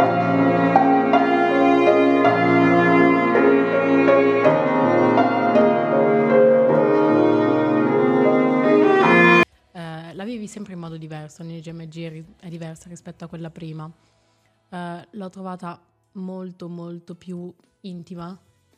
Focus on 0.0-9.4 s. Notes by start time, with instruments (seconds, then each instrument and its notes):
0.00 felt piano A#1 F5, analog synth pad C#4 G#4 A#4, cello C#4
0.39 felt piano F2
0.76 felt piano A#3 G5
1.13 cello F4, felt piano G#4 F5
1.51 felt piano C#5
1.86 felt piano G#4 D#5
2.24 felt piano A#1 F5, cello F4
2.62 felt piano F2
3.00 felt piano A#3
3.35 cello C#4, felt piano G#4 A#4
3.73 felt piano C#5
4.08 felt piano G#4 C#5
4.43 felt piano D#2 D#5, analog synth pad C#3 G#4 A#4, cello C4
4.81 felt piano A#2
5.17 felt piano A#3 F5
5.54 cello A#3, felt piano G#4 D#5
5.92 felt piano C#5
6.29 felt piano G#4 C5
6.68 felt piano D#2 A#4, cello D#4
7.08 felt piano A#2
7.47 felt piano A#3
7.86 cello C4, felt piano G#4
8.25 felt piano D#5
8.63 cello D#4, felt piano G#4
8.83 cello G4
9.02 felt piano F2, analog synth pad G#3 D#4 C5, viola A#3, cello F4
9.39 felt piano C3